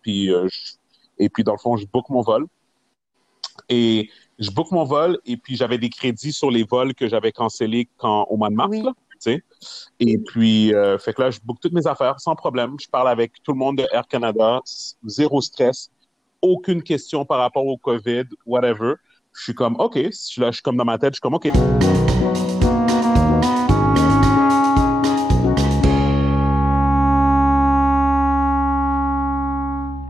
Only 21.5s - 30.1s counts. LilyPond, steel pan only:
\new Staff \with { instrumentName = "Steel pan" } { \time 4/4 \key des \mixolydian \tempo 4 = 112 <ces' ees' ges'>16 r16 <ces' ees' ges'>8 r16 <ces' ees' ges'>8 r16 <ces' ees' ges'>16 r16 <ces' ees' ges'>8 r16 <ces' ees' ges'>8 r16 | <des' ees' aes'>16 r16 <des' ees' aes'>8 r16 <des' ees' aes'>8 r16 <des' ees' aes'>16 r16 <des' ees' aes'>8 r16 <des' ees' ges'>8 r16 | <des' f' aes'>1~ | <des' f' aes'>1 | }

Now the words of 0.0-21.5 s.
Puis, euh, je- et puis dans le fond, je book mon vol. Et je book mon vol. Et puis j'avais des crédits sur les vols que j'avais cancellés quand au mois de mars. Oui. Là. Et puis, euh, fait que là, je book toutes mes affaires sans problème. Je parle avec tout le monde de Air Canada, zéro stress, aucune question par rapport au COVID, whatever. Je suis comme, OK, là, je suis comme dans ma tête, je suis comme, OK,